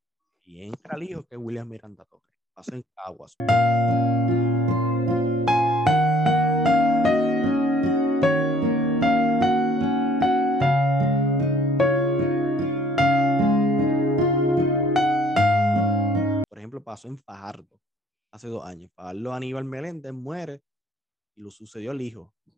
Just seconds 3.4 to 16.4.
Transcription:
3.40 3.88 C#4 medium
3.40 4.27 F4 medium
3.40 3.52 C#5 medium
3.48 5.86 A#2 medium
3.48 5.53 F5 loud
3.88 6.64 C#4 medium
4.28 5.06 F4 medium
4.68 5.46 C5 medium
5.08 5.94 F4 medium
5.47 5.94 C5 medium
5.47 5.88 G#5 loud
5.86 8.21 D#3 medium
5.86 6.25 F#5 loud
6.25 8.61 A#3 medium
6.25 6.66 F#5 loud
6.65 7.43 C#4 medium
6.65 7.06 F5 loud
7.04 7.82 F#4 medium
7.04 8.19 D#5 medium
7.43 9.01 C#4 medium
7.83 9.39 F#4 medium
8.22 10.63 D#3 medium
8.22 8.98 C#5 medium
8.62 10.69 A#3 medium
9.01 9.80 C#4 soft
9.01 9.39 F5 medium
9.40 10.19 F#4 medium
9.40 10.21 F#5 medium
9.80 11.39 C#4 medium
10.20 10.68 F#4 medium
10.20 10.58 F#5 medium
10.60 12.98 C#3 medium
10.60 11.37 F5 medium
11.00 13.38 G#3 medium
11.39 12.19 D#4 medium
11.79 12.57 F4 medium
11.79 12.95 C#5 medium
12.19 13.78 D#4 medium
12.59 14.17 F4 medium
12.98 15.36 C#3 medium
12.98 15.02 F5 loud
13.39 16.44 G#3 medium
13.79 14.57 D#4 medium
14.18 14.97 F4 medium
14.57 15.75 D#4 medium
14.96 15.37 F#5 loud
15.36 16.44 G#2 medium
15.36 16.11 F5 loud
15.76 16.44 C#4 medium
16.15 16.44 D#4 medium

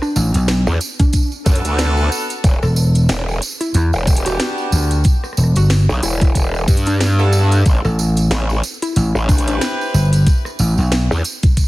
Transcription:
0.02 0.11 D4 medium
0.02 cross-stick soft
0.02 tambourine soft
0.16 0.32 A1 medium
0.16 0.28 D4 medium
0.16 tambourine loud
0.34 0.64 B1 loud
0.34 closed hi-hat medium
0.34 tambourine soft
0.48 snare loud
0.48 closed hi-hat medium
0.48 tambourine medium
0.67 0.79 E2 medium
0.67 tambourine soft
0.81 closed hi-hat soft
0.81 tambourine loud
1.00 1.90 D4 medium
1.00 kick loud
1.00 closed hi-hat medium
1.00 tambourine soft
1.13 kick medium
1.13 closed hi-hat medium
1.13 tambourine medium
1.32 tambourine soft
1.46 1.62 F#2 loud
1.46 2.42 B3 medium
1.46 2.42 D4 medium
1.46 2.42 F#4 medium
1.46 2.42 A4 loud
1.46 kick loud
1.46 closed hi-hat soft
1.46 tambourine loud
1.55 closed hi-hat medium
1.65 2.09 D2 loud
1.65 closed hi-hat medium
1.65 tambourine soft
1.78 snare loud
1.78 closed hi-hat medium
1.78 tambourine medium
1.97 tambourine soft
2.12 tambourine loud
2.30 closed hi-hat medium
2.30 tambourine soft
2.44 2.60 E1 loud
2.44 kick loud
2.44 closed hi-hat medium
2.44 tambourine medium
2.63 3.07 E1 loud
2.63 2.76 A4 medium
2.63 cross-stick soft
2.63 tambourine soft
2.76 tambourine loud
2.95 closed hi-hat medium
2.95 tambourine soft
3.09 3.40 E1 loud
3.09 snare loud
3.09 closed hi-hat medium
3.09 tambourine medium
3.28 tambourine soft
3.42 closed hi-hat soft
3.42 tambourine loud
3.61 3.69 E4 medium
3.61 closed hi-hat medium
3.61 tambourine soft
3.74 3.90 E2 loud
3.74 3.87 E4 medium
3.74 closed hi-hat medium
3.74 tambourine medium
3.93 4.38 E1 medium
3.93 tambourine soft
4.07 5.03 B3 medium
4.07 5.03 D4 medium
4.07 5.03 F#4 medium
4.07 5.03 G4 loud
4.07 kick loud
4.07 closed hi-hat soft
4.07 tambourine loud
4.16 closed hi-hat medium
4.26 4.35 F#4 medium
4.26 closed hi-hat medium
4.26 tambourine soft
4.40 4.52 F#4 medium
4.40 snare loud
4.40 closed hi-hat medium
4.40 tambourine medium
4.58 tambourine soft
4.72 5.03 D2 loud
4.72 tambourine loud
4.91 closed hi-hat medium
4.91 tambourine soft
5.04 kick loud
5.04 closed hi-hat medium
5.04 tambourine medium
5.24 cross-stick soft
5.24 tambourine soft
5.33 cross-stick soft
5.37 5.53 E1 medium
5.37 tambourine loud
5.44 cross-stick soft
5.55 5.86 G1 loud
5.55 5.70 F#4 medium
5.55 closed hi-hat medium
5.55 tambourine soft
5.70 snare loud
5.70 closed hi-hat medium
5.70 tambourine medium
5.89 6.01 B1 loud
5.89 tambourine soft
6.03 6.66 E1 medium
6.03 6.15 E4 medium
6.03 closed hi-hat soft
6.03 tambourine loud
6.21 6.31 E4 medium
6.21 kick loud
6.21 closed hi-hat medium
6.21 tambourine soft
6.35 kick medium
6.35 closed hi-hat medium
6.35 tambourine medium
6.54 tambourine soft
6.68 7.63 G2 medium
6.68 kick loud
6.68 closed hi-hat soft
6.68 tambourine loud
6.77 closed hi-hat medium
6.86 7.52 D4 medium
6.86 closed hi-hat medium
6.86 tambourine soft
7.01 snare loud
7.01 closed hi-hat medium
7.01 tambourine medium
7.19 7.64 B3 medium
7.19 7.64 D4 medium
7.19 7.64 E4 medium
7.19 7.64 A4 medium
7.19 tambourine soft
7.32 tambourine loud
7.51 closed hi-hat medium
7.51 tambourine soft
7.66 7.82 A1 loud
7.66 kick loud
7.66 closed hi-hat medium
7.66 tambourine medium
7.85 8.29 A1 medium
7.85 7.98 A4 medium
7.85 cross-stick soft
7.85 tambourine soft
7.99 tambourine medium
8.17 closed hi-hat medium
8.17 tambourine soft
8.31 8.61 A1 medium
8.31 snare loud
8.31 closed hi-hat medium
8.31 tambourine soft
8.50 tambourine soft
8.63 closed hi-hat soft
8.63 tambourine medium
8.82 8.91 E4 medium
8.82 closed hi-hat medium
8.82 tambourine soft
8.96 9.12 A1 medium
8.96 9.08 E4 medium
8.96 closed hi-hat medium
8.96 tambourine medium
9.15 9.59 A1 medium
9.15 tambourine soft
9.28 10.25 C4 medium
9.28 9.41 D4 medium
9.28 10.25 E4 medium
9.28 10.25 G4 medium
9.28 10.25 B4 loud
9.28 kick loud
9.28 closed hi-hat soft
9.28 tambourine medium
9.38 closed hi-hat medium
9.47 9.56 D4 medium
9.47 closed hi-hat medium
9.47 tambourine soft
9.61 snare loud
9.61 closed hi-hat medium
9.61 tambourine medium
9.81 tambourine soft
9.94 10.24 G1 loud
9.94 tambourine medium
10.13 closed hi-hat medium
10.13 tambourine soft
10.27 kick loud
10.27 closed hi-hat medium
10.27 tambourine soft
10.45 cross-stick soft
10.45 tambourine soft
10.59 10.75 A1 medium
10.59 tambourine loud
10.78 11.08 B1 loud
10.78 tambourine soft
10.92 snare loud
10.92 closed hi-hat medium
10.92 tambourine soft
11.11 11.22 E2 loud
11.11 tambourine soft
11.24 closed hi-hat soft
11.24 tambourine loud
11.43 kick loud
11.43 closed hi-hat medium
11.43 tambourine soft
11.57 kick medium
11.57 closed hi-hat medium
11.57 tambourine medium

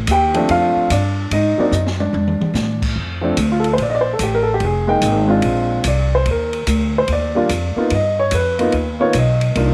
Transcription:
0.07 0.47 D#2 medium
0.07 0.48 G4 medium
0.07 kick soft
0.07 hi-hat pedal medium
0.07 ride medium
0.12 0.48 G5 loud
0.34 0.87 F3 medium
0.34 0.87 A3 medium
0.34 0.88 C4 medium
0.34 0.88 D4 medium
0.34 ride medium
0.49 0.74 F2 medium
0.49 0.88 F4 medium
0.49 0.92 F5 loud
0.49 kick soft
0.49 ride medium
0.76 muted upright bass stroke soft
0.90 1.30 G2 medium
0.90 1.30 D4 medium
0.90 1.29 D5 medium
0.90 kick soft
0.90 hi-hat pedal medium
0.90 ride medium
1.31 1.56 G#2 medium
1.31 1.58 D#4 medium
1.31 1.60 D#5 loud
1.31 kick soft
1.31 ride medium
1.58 1.71 F#3 medium
1.58 1.71 A#3 medium
1.58 1.72 C4 medium
1.58 1.72 D#4 medium
1.58 1.72 D5 medium
1.58 muted upright bass stroke soft
1.62 1.73 D4 medium
1.71 2.12 F#2 medium
1.71 1.79 D#5 medium
1.71 hi-hat pedal medium
1.75 1.81 D#4 medium
1.87 snare medium
2.00 2.79 D4 medium
2.00 2.78 D5 medium
2.00 high tom medium
2.13 2.39 F2 medium
2.13 high tom medium
2.28 mid tom medium
2.41 muted upright bass stroke soft
2.41 mid tom loud
2.54 2.94 A2 medium
2.54 snare medium
2.54 hi-hat pedal medium
2.82 kick medium
2.82 crash medium
2.96 3.36 F2 medium
3.21 3.35 F3 medium
3.21 3.35 A3 medium
3.21 3.36 C4 medium
3.21 3.36 D4 medium
3.37 3.77 D2 medium
3.37 kick soft
3.37 hi-hat pedal medium
3.37 ride medium
3.52 3.65 F4 medium
3.60 3.69 A4 medium
3.64 ride soft
3.73 3.79 C5 medium
3.78 4.18 A#1 medium
3.78 kick soft
3.78 ride medium
3.82 3.89 D5 medium
3.90 3.93 D#5 medium
3.95 4.07 D5 medium
4.01 4.10 C5 medium
4.13 4.20 A4 medium
4.19 4.59 A1 medium
4.19 kick soft
4.19 hi-hat pedal medium
4.19 ride medium
4.23 4.35 G4 medium
4.35 4.47 A#4 medium
4.43 4.52 A4 medium
4.54 4.61 G4 medium
4.60 5.01 F1 medium
4.60 kick soft
4.60 ride medium
4.65 5.41 G#4 medium
4.87 5.26 G#3 medium
4.87 5.27 A#3 medium
4.87 5.27 D#4 medium
4.87 5.27 G5 medium
5.02 5.42 G#1 loud
5.02 kick soft
5.02 hi-hat pedal medium
5.02 ride medium
5.28 5.81 G#3 medium
5.28 5.81 C4 medium
5.28 5.82 D4 medium
5.28 5.82 F4 medium
5.42 5.83 A#1 medium
5.42 kick soft
5.42 ride medium
5.84 6.25 C2 medium
5.84 6.13 D5 medium
5.84 kick soft
5.84 hi-hat pedal medium
5.84 ride medium
6.15 6.27 C5 medium
6.26 6.66 D#2 medium
6.26 kick soft
6.26 ride medium
6.31 6.93 A#4 medium
6.53 ride soft
6.67 7.07 D2 loud
6.67 kick soft
6.67 hi-hat pedal medium
6.67 ride medium
6.98 7.10 C5 medium
7.08 7.48 D#2 medium
7.08 kick soft
7.08 ride medium
7.13 7.75 D5 medium
7.35 7.48 G3 medium
7.35 7.48 A#3 medium
7.35 7.49 D4 medium
7.35 7.49 F4 medium
7.49 7.75 F2 medium
7.49 kick soft
7.49 hi-hat pedal medium
7.49 ride medium
7.76 7.89 A#3 medium
7.76 7.90 B3 medium
7.76 7.90 D#4 medium
7.76 7.90 F4 medium
7.76 muted upright bass stroke soft
7.90 8.31 G2 medium
7.90 kick soft
7.90 ride medium
7.95 8.20 D#5 medium
8.19 8.32 C#5 medium
8.31 8.72 F2 medium
8.31 8.98 B4 medium
8.31 kick soft
8.31 hi-hat pedal medium
8.31 ride medium
8.59 8.72 A#3 medium
8.59 8.72 B3 medium
8.59 8.72 D#4 medium
8.59 8.73 F4 medium
8.59 ride soft
8.72 9.13 D#2 medium
8.72 kick soft
8.72 ride medium
9.00 9.13 A#3 medium
9.00 9.13 B3 medium
9.00 9.14 D#4 medium
9.00 9.14 F4 medium
9.00 9.14 C#5 medium
9.13 9.55 B1 medium
9.13 kick soft
9.13 hi-hat pedal medium
9.13 ride medium
9.18 9.73 D#5 medium
9.41 ride medium
9.55 9.73 C2 medium
9.55 9.73 A#3 medium
9.55 9.73 D4 medium
9.55 9.73 D#4 medium
9.55 9.73 F4 medium
9.55 kick soft
9.55 ride medium

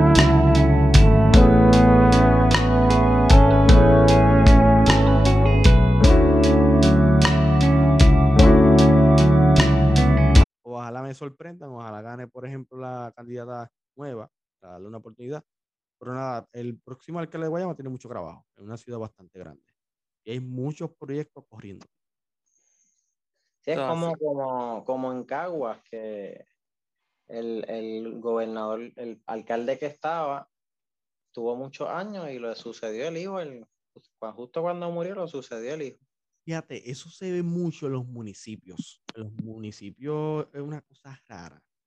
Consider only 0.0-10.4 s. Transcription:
0.00 0.12 D2 medium
0.00 1.34 D3 medium
0.00 1.33 F#3 medium
0.00 1.29 A3 soft
0.00 0.56 C#4 medium
0.00 1.28 C#4 soft
0.00 0.15 E4 medium
0.00 0.70 E4 loud
0.00 1.30 E4 medium
0.00 1.36 F4 soft
0.00 1.35 F#4 soft
0.00 1.30 A4 medium
0.00 1.33 A4 medium
0.00 1.30 E5 medium
0.00 1.30 F#5 medium
0.00 1.30 A5 medium
0.15 0.97 C#2 medium
0.15 0.94 E4 medium
0.15 cross-stick medium
0.15 closed hi-hat medium
0.55 2.12 C#4 medium
0.55 closed hi-hat soft
0.94 1.30 G#1 medium
0.94 1.73 E4 medium
0.94 kick medium
0.94 closed hi-hat medium
1.00 1.39 A3 medium
1.31 3.26 A1 medium
1.31 3.63 A3 medium
1.31 3.69 A3 medium
1.31 3.65 B3 medium
1.31 2.50 B4 medium
1.31 6.00 B4 medium
1.31 6.00 E5 medium
1.31 6.00 G#5 medium
1.31 6.00 C#6 medium
1.31 kick medium
1.31 closed hi-hat medium
1.36 2.53 B3 loud
1.36 3.66 C#4 medium
1.36 3.67 E4 soft
1.40 3.68 G#4 medium
1.73 2.89 G#4 medium
1.73 closed hi-hat soft
2.12 4.48 C#4 medium
2.12 closed hi-hat medium
2.51 3.30 B4 medium
2.51 cross-stick medium
2.51 closed hi-hat medium
2.57 3.35 B3 medium
2.90 4.08 G#4 medium
2.90 closed hi-hat soft
3.30 3.66 G#1 medium
3.30 3.51 A4 medium
3.30 kick medium
3.30 closed hi-hat medium
3.34 3.71 C#4 medium
3.51 3.68 B4 soft
3.66 4.83 A1 medium
3.66 5.99 A3 soft
3.66 6.83 A3 medium
3.66 6.00 B3 soft
3.66 4.87 B4 medium
3.66 kick loud
3.66 closed hi-hat medium
3.71 6.01 C#4 medium
3.71 5.63 C#4 medium
3.71 6.02 E4 soft
3.75 6.03 G#4 medium
4.08 5.26 G#4 medium
4.08 closed hi-hat medium
4.47 6.44 C#4 medium
4.47 kick medium
4.47 closed hi-hat medium
4.86 5.61 G#1 medium
4.86 5.07 A4 medium
4.86 cross-stick medium
4.86 closed hi-hat medium
5.07 5.65 B4 medium
5.25 5.46 F#4 medium
5.25 closed hi-hat soft
5.46 6.04 G#4 soft
5.64 6.01 B1 medium
5.64 6.12 B4 medium
5.64 kick medium
5.64 closed hi-hat medium
6.00 8.34 A3 medium
6.00 8.35 C#4 medium
6.00 10.44 C#4 medium
6.00 10.44 E5 medium
6.00 10.44 F#5 medium
6.00 10.44 D6 medium
6.00 kick loud
6.04 7.96 D2 medium
6.04 8.40 D3 medium
6.04 7.23 E4 medium
6.04 8.37 E4 medium
6.04 closed hi-hat medium
6.10 8.38 F#4 medium
6.44 7.62 C#4 medium
6.44 closed hi-hat soft
6.83 9.18 F#3 soft
6.83 closed hi-hat soft
7.22 8.02 E4 medium
7.22 cross-stick medium
7.22 closed hi-hat medium
7.61 8.80 C#4 soft
7.61 closed hi-hat soft
8.00 8.36 C#2 medium
8.00 8.41 E4 medium
8.00 kick medium
8.00 closed hi-hat medium
8.36 9.53 D2 medium
8.36 10.44 A3 medium
8.36 10.44 C#4 medium
8.36 kick medium
8.36 closed hi-hat medium
8.41 10.44 D3 medium
8.41 9.58 E4 medium
8.41 10.44 E4 medium
8.46 10.44 F#4 medium
8.79 9.97 C#4 medium
8.79 closed hi-hat medium
9.18 10.44 F#3 medium
9.18 closed hi-hat medium
9.56 10.38 C#2 medium
9.56 10.36 E4 medium
9.56 cross-stick medium
9.56 closed hi-hat medium
9.96 10.17 B3 medium
9.96 closed hi-hat medium
10.17 10.44 C#4 soft
10.35 10.44 G#1 medium
10.35 10.44 A3 medium
10.35 10.44 E4 medium
10.35 kick medium
10.35 closed hi-hat medium

